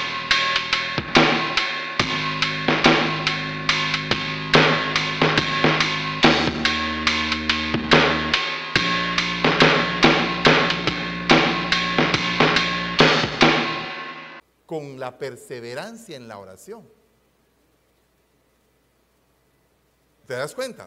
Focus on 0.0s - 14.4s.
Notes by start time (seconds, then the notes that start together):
Already playing: E1
0.31 ride
0.56 ride
0.73 ride
0.98 kick
1.15 snare, ride
1.57 ride
1.99 G#1, kick, ride
2.42 ride
2.68 snare
2.84 snare, ride
3.27 ride
3.69 ride
3.94 ride
4.11 kick, ride
4.54 snare, ride
4.96 ride
5.22 snare
5.38 kick, ride
5.64 snare
5.80 ride
6.23 D#2, snare, open hi-hat
6.47 kick
6.65 ride
7.07 ride
7.32 ride
7.49 ride
7.74 kick
7.91 snare, ride
8.34 ride
8.76 A#1, kick, ride
9.18 ride
9.44 snare
9.60 snare, ride
10.03 snare, ride
10.45 snare, ride
10.70 ride
10.87 kick, ride
11.29 snare, ride
11.72 ride
11.98 snare
12.14 kick, ride
12.40 snare
12.56 ride
12.99 E1, snare, open hi-hat
13.23 kick
13.41 snare, ride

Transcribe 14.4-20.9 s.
con la perseverancia en la oración. ¿Te das cuenta?